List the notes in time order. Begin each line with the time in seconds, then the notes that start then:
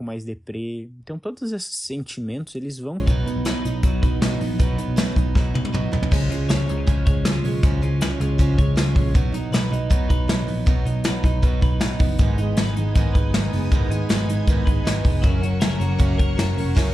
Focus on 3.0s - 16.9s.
Already playing: G#3 C#4 F4
3.07 B1 B2 F#3 B3 D#4 B4, kick, closed hi-hat
3.26 F#3 B3 D#4, closed hi-hat
3.36 B1
3.45 B2 F#3 B3 D#4 B4, snare, closed hi-hat
3.65 B1 F#3 B3 D#4, closed hi-hat
3.83 B1 B2 F#3 B3 D#4, kick, closed hi-hat
4.02 B1 F#3 B3 D#4 B4, kick, closed hi-hat
4.22 B1 B2 F#3 B3 D#4, snare, closed hi-hat
4.40 A#1 F#3 B3 D#4, open hi-hat
4.59 B1 B2 F#3 B3 D#4 B4, kick, closed hi-hat
4.78 F#3 B3 D#4, closed hi-hat
4.88 B1
4.96 B2 F#3 B3 D#4 B4, snare, closed hi-hat
5.16 B1 F#3 B3 D#4, kick, closed hi-hat
5.35 B1 B2 F#3 B3 D#4, kick, snare
5.54 B1 F#3 B3 D#4 B4, high tom
5.65 high tom
5.73 B1 B2 F#3 B3 D#4, mid tom
5.92 B1 F#3 B3 D#4, floor tom
6.03 floor tom
6.11 C#2 C#3 F3 G#3 C#4, kick, crash
6.30 C#2 F3 G#3 C#4 F4, closed hi-hat
6.49 C#2 C#3 F3 G#3 C#4 C#5, snare, closed hi-hat
6.68 C#2 F3 G#3 C#4 D#4, closed hi-hat
6.78 F4
6.87 C#2 C#3 F3 G#3 C#4, kick, closed hi-hat
7.06 C#2 F3 G#3 C#4 C#5, kick, closed hi-hat
7.25 C#2 C#3 F3 G#3 C#4 F4, snare, closed hi-hat
7.44 B1 F3 G#3 C#4, open hi-hat
7.63 C#2 C#3 F3 G#3 C#4, kick, closed hi-hat
7.82 C#2 F3 G#3 C#4 F4, closed hi-hat
8.01 C#2 C#3 F3 G#3 C#4 B4, snare, closed hi-hat
8.10 C#5
8.20 C#2 F3 G#3 C#4 F4, closed hi-hat
8.38 C#2 C#3 F3 G#3 C#4, kick, closed hi-hat
8.58 C#2 F3 G#3 C#4 C#5, kick, closed hi-hat
8.76 C#2 C#3 F3 G#3 C#4 F4, snare, closed hi-hat
8.95 A#1 F3 G#3 C#4, kick, open hi-hat
9.14 B1 B2 F#3 B3 D#4, kick, closed hi-hat
9.32 B1 F#3 B3 D#4, closed hi-hat
9.51 B1 B2 F#3 B3 D#4 B4, snare, closed hi-hat
9.70 B1 F#3 B3 D#4, closed hi-hat
9.90 B1 B2 F#3 B3 D#4, kick, closed hi-hat
10.09 B1 F#3 B3 D#4 B4, kick, closed hi-hat
10.28 B1 B2 F#3 B3 D#4, snare, closed hi-hat
10.47 A#1 F#3 B3 D#4, open hi-hat
10.66 B1 B2 F#3 B3 D#4, kick, closed hi-hat
10.85 B1 F#3 B3 D#4, closed hi-hat
11.04 B1 B2 F#3 B3 D#4 B4, snare, closed hi-hat
11.23 B1 F#3 B3 D#4, kick, closed hi-hat
11.42 B1 B2 F#3 B3 D#4, kick, closed hi-hat
11.61 B1 F#3 B3 D#4 B4, kick, closed hi-hat
11.80 B1 B2 F#3 B3 D#4, snare, closed hi-hat
11.99 F#1 F#3 B3 D#4, kick, open hi-hat
12.19 G#1 G#2 D#3 G#3 B3 D#4 B4 G#5 D#6, kick, closed hi-hat
12.38 G#1 G#3 B3 D#4, closed hi-hat
12.57 G#1 D#3 G#3 B3 D#4 B4, snare, closed hi-hat
12.76 G#1 G#3 B3 D#4, closed hi-hat
12.95 G#1 G#2 D#3 G#3 B3 D#4, kick, closed hi-hat
13.13 G#1 D#4 B4, kick, closed hi-hat
13.18 G#3 B3
13.33 G#1 D#3 G#3 D#4, snare, closed hi-hat
13.37 B3 D#4
13.52 F#1 B3 D#4, open hi-hat
13.56 G#3
13.72 G#1 G#2 D#3 G#3 B3 D#4, kick, closed hi-hat
13.90 G#1 B3 D#4, closed hi-hat
13.94 G#3
14.09 G#1 D#3 G#3 B3 B4, snare, closed hi-hat
14.14 D#4
14.28 G#1 B3 D#4, closed hi-hat
14.33 G#3
14.47 G#1 G#2 D#3 G#3 B3 D#4, kick, closed hi-hat
14.66 G#1 B3 D#4 B4, kick, closed hi-hat
14.70 G#3
14.84 G#1 D#3 G#3 B3 D#4, snare, closed hi-hat
14.88 D#4
15.04 F1 G#3 B3 D#4, kick, open hi-hat
15.23 F#1 F#2 C#3 F#3 A#3 C#4 A#4 F#5 C#6, kick, closed hi-hat
15.41 F#1 F#3 A#3 C#4 F#4, closed hi-hat
15.60 F#1 C#3 F#3 A#3 C#4 A#4, snare, closed hi-hat
15.79 F#1 F#3 A#3 C#4 F#4, closed hi-hat
15.98 F#1 F#2 C#3 F#3 A#3 C#4, kick, closed hi-hat
16.18 F#1 F#3 A#3 C#4 A#4, kick, closed hi-hat
16.37 F#1 C#3 F#3 A#3 C#4 F#4, snare, closed hi-hat
16.57 F1 F#3 A#3 C#4, open hi-hat
16.75 F#2 C#3 F#3 A#3 C#4, kick, snare, crash